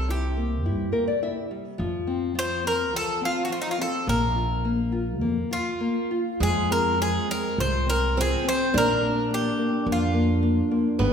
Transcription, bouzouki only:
0.00 0.10 A4 medium
0.10 1.47 G4 medium
2.39 2.63 C5 medium
2.67 2.94 A#4 medium
2.96 3.21 A4 medium
3.25 3.43 F4 medium
3.45 3.52 F#4 medium
3.52 3.61 F4 medium
3.62 3.70 D#4 medium
3.71 3.79 F4 medium
3.82 4.06 A4 medium
4.09 5.78 A#4 medium
5.53 6.44 F4 medium
6.43 6.72 G#4 medium
6.72 6.98 A#4 medium
7.02 7.30 G#4 medium
7.31 7.60 A#4 medium
7.60 7.89 C5 medium
7.90 8.18 A#4 medium
8.21 8.48 G#4 medium
8.49 8.76 C5 medium
8.78 9.29 A#4 medium
9.34 9.85 G4 medium
9.92 10.70 F4 medium

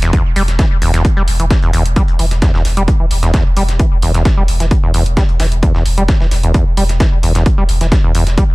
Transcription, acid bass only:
0.02 0.11 E2 loud
0.36 0.43 G3 loud
0.59 0.66 E3 medium
0.82 0.92 E2 loud
0.94 1.03 E2 loud
1.17 1.23 G3 loud
1.40 1.46 E3 medium
1.63 1.72 E2 loud
1.73 1.83 E2 loud
1.96 2.03 G3 loud
2.19 2.26 E3 medium
2.42 2.52 E2 loud
2.54 2.63 E2 loud
2.77 2.83 G3 loud
3.00 3.06 E3 medium
3.23 3.32 E2 loud
3.57 3.63 G3 loud
3.79 3.86 E3 medium
4.02 4.12 E2 loud
4.14 4.23 E2 loud
4.37 4.43 G3 loud
4.60 4.66 E3 medium
4.83 4.92 E2 loud
4.94 5.04 E2 loud
5.17 5.24 G3 loud
5.40 5.46 E3 medium
5.63 5.73 E2 loud
5.75 5.84 E2 loud
5.98 6.04 G3 loud
6.21 6.27 E3 medium
6.44 6.52 E2 loud
6.77 6.84 G3 loud
7.00 7.07 E3 medium
7.23 7.33 E2 loud
7.35 7.44 E2 loud
7.58 7.64 G3 loud
7.81 7.87 E3 medium
8.04 8.13 E2 loud
8.15 8.25 E2 loud
8.37 8.44 G3 loud

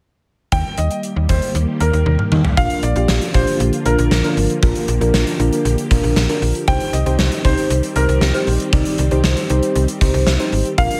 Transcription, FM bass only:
0.52 0.63 D#2 loud
0.78 0.89 D#2 loud
1.16 1.27 D#2 medium
1.29 1.40 D#2 loud
1.55 1.66 D#2 loud
1.80 1.91 D#2 loud
1.93 2.04 D#2 loud
2.06 2.17 D#2 loud
2.32 2.43 D#3 loud
2.57 2.68 A#1 loud
2.83 2.94 A#1 loud
2.96 3.07 A#1 loud
3.09 3.20 A#1 loud
3.35 3.45 A#1 loud
3.60 3.71 A#1 loud
3.86 3.96 A#1 loud
3.98 4.09 A#1 loud
4.11 4.22 A#1 loud
4.37 4.48 G#1 loud
4.63 4.73 A#1 loud
4.88 4.99 A#1 loud
5.01 5.12 A#1 loud
5.14 5.25 A#1 medium
5.39 5.50 A#1 loud
5.65 5.76 A#1 loud
5.91 6.02 A#1 medium
6.04 6.14 A#1 medium
6.16 6.27 A#1 loud
6.42 6.53 A#1 medium
6.68 6.79 C2 loud
6.93 7.04 C2 loud
7.06 7.17 C2 medium
7.19 7.30 C2 loud
7.45 7.56 C2 loud
7.70 7.81 C2 loud
7.96 8.07 C2 loud
8.09 8.20 C2 loud
8.21 8.32 C2 loud
8.47 8.58 A#1 medium
8.73 8.84 C2 loud
8.99 9.09 C2 loud
9.11 9.22 C2 loud
9.24 9.35 C2 loud
9.50 9.61 C2 loud
9.76 9.86 C2 loud
10.01 10.12 C2 loud
10.14 10.25 C2 loud
10.27 10.38 C2 loud
10.52 10.63 G#1 medium
10.78 10.89 A#1 loud

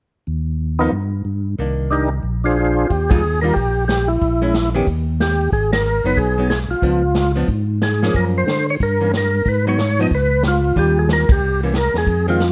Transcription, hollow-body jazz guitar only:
0.81 0.91 F3 soft
0.81 0.92 B3 medium
0.81 0.92 D#4 medium
1.59 2.24 D#3 soft
1.59 2.24 A#3 soft
1.59 2.24 D4 medium
3.10 3.21 D#3 medium
3.10 3.21 G3 medium
3.10 3.21 D4 medium
3.10 3.21 F4 medium
3.42 3.53 D#3 medium
3.42 3.54 G3 medium
3.42 3.54 D4 medium
3.42 3.54 F4 medium
4.42 4.52 G#3 medium
4.42 4.53 C#4 medium
4.42 4.53 E4 medium
4.74 4.85 D#3 medium
4.74 4.85 B3 medium
4.74 4.86 C#4 medium
4.74 4.86 G4 medium
6.05 6.35 F#3 medium
6.05 6.36 B3 medium
6.05 6.36 D#4 medium
6.38 6.49 F#3 medium
6.38 6.49 B3 medium
6.38 6.50 D#4 medium
6.83 7.01 F3 medium
6.83 7.01 B3 medium
6.83 7.02 D4 medium
7.35 7.47 F3 medium
7.35 7.47 B3 medium
7.35 7.47 D4 medium
8.03 8.45 F3 medium
8.03 8.45 A#3 medium
8.03 8.45 C#4 medium
9.00 9.11 E3 soft
9.00 9.12 A#3 soft
9.00 9.12 C#4 medium
9.67 9.77 F#3 medium
9.67 9.77 B3 medium
9.67 9.77 D#4 medium
9.99 10.10 F3 medium
9.99 10.10 B3 medium
9.99 10.10 D#4 medium
10.76 11.25 D#3 medium
10.76 11.25 G3 medium
10.76 11.25 D4 medium
10.76 11.25 F4 medium
11.63 11.73 E3 medium
11.63 11.73 A#3 medium
11.63 11.74 C#4 medium
12.28 12.38 D#3 medium
12.28 12.38 G#3 medium
12.28 12.39 C4 medium

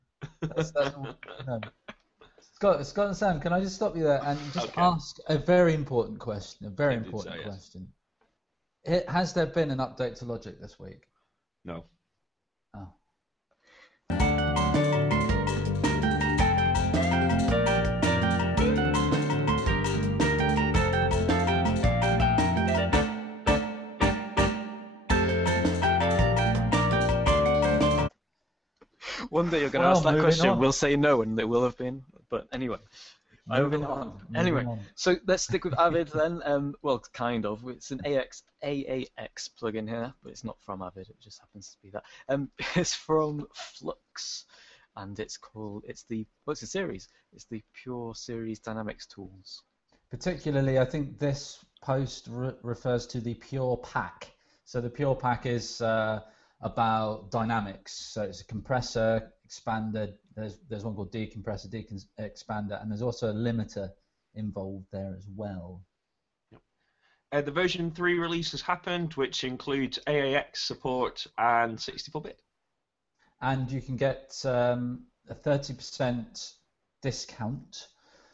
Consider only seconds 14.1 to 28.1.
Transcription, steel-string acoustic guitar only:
14.10 14.21 F2 medium
14.10 14.21 D4 soft
14.20 15.27 D3 medium
14.39 14.93 F#4 medium
14.56 15.27 F#3 medium
14.56 15.28 C4 medium
14.74 15.11 D4 medium
14.93 15.28 A2 medium
14.93 15.28 F#4 medium
15.12 15.28 D4 medium
15.30 16.37 G2 medium
15.48 16.02 G4 medium
15.66 16.37 G3 medium
15.66 16.37 A#3 medium
15.84 16.19 D4 medium
16.02 16.36 D3 medium
16.02 16.11 F4 medium
16.11 16.39 G4 medium
16.20 16.37 D4 medium
16.39 17.48 F2 medium
16.57 17.11 G4 medium
16.75 17.46 F3 medium
16.75 17.46 A3 medium
16.94 17.29 C4 medium
17.11 17.46 C3 medium
17.11 17.21 F4 medium
17.21 17.48 G4 soft
17.30 17.48 C4 medium
17.48 18.20 A#2 medium
17.67 18.55 G4 medium
17.84 18.55 A#3 medium
17.84 muted steel-string acoustic guitar stroke medium
18.03 18.21 A2 medium
18.21 18.39 A#2 medium
18.39 18.57 C3 medium
18.59 19.65 D3 medium
18.59 18.93 F#3 medium
18.59 18.94 C4 medium
18.59 19.12 D4 medium
18.59 18.76 F#4 medium
18.78 19.31 F#4 medium
18.94 19.65 F#3 medium
18.94 19.65 C4 medium
19.13 19.49 D4 medium
19.31 19.65 A2 medium
19.31 19.65 F#4 medium
19.50 19.65 D4 medium
19.68 20.74 G2 medium
19.86 20.39 G4 medium
20.02 20.73 G3 medium
20.02 20.73 A#3 medium
20.22 20.55 D4 medium
20.39 20.73 D3 medium
20.39 20.74 G4 medium
20.57 20.73 D4 medium
20.74 21.84 F2 medium
20.92 21.47 G4 medium
21.11 21.82 F3 medium
21.11 21.82 A3 medium
21.29 21.65 C4 medium
21.47 21.82 C3 medium
21.47 21.82 G4 medium
21.66 21.84 C4 medium
21.84 22.57 A#2 medium
22.03 22.56 G4 medium
22.19 22.90 F3 medium
22.19 22.91 A#3 soft
22.39 22.74 D4 medium
22.56 22.93 F2 medium
22.56 22.91 G4 medium
22.75 22.91 D4 medium
22.92 22.99 A3 medium
22.92 22.98 C4 medium
22.92 22.98 D4 medium
23.48 23.54 A3 medium
23.48 23.54 C4 medium
23.48 23.54 D4 medium
24.01 24.07 G3 medium
24.01 24.07 A#3 medium
24.01 24.07 D4 medium
24.38 24.44 G3 medium
24.38 24.44 A#3 medium
24.38 24.44 D4 medium
25.10 26.19 F2 medium
25.10 25.46 A3 medium
25.10 25.29 C4 medium
25.10 25.82 G4 medium
25.30 25.65 C4 medium
25.46 26.16 F3 medium
25.46 26.17 A3 medium
25.66 26.00 C4 medium
25.82 26.16 C3 medium
25.82 26.17 G4 medium
26.02 26.19 C4 medium
26.19 26.91 A#2 medium
26.19 26.54 A#3 medium
26.19 26.37 D4 medium
26.19 26.91 G4 medium
26.38 26.73 D4 medium
26.55 27.25 F3 medium
26.55 27.25 A#3 medium
26.74 27.10 D4 medium
26.92 27.27 F2 medium
26.92 27.25 G4 medium
27.11 27.26 D4 medium
27.27 28.09 D3 medium
27.27 27.44 C4 medium
27.27 27.45 D4 medium
27.27 27.98 F#4 medium
27.45 27.54 C4 medium
27.54 27.81 D4 soft
27.63 28.09 F#3 medium
27.63 muted steel-string acoustic guitar stroke medium
27.82 28.09 D4 medium
27.99 28.09 A2 medium
27.99 28.09 F#4 medium

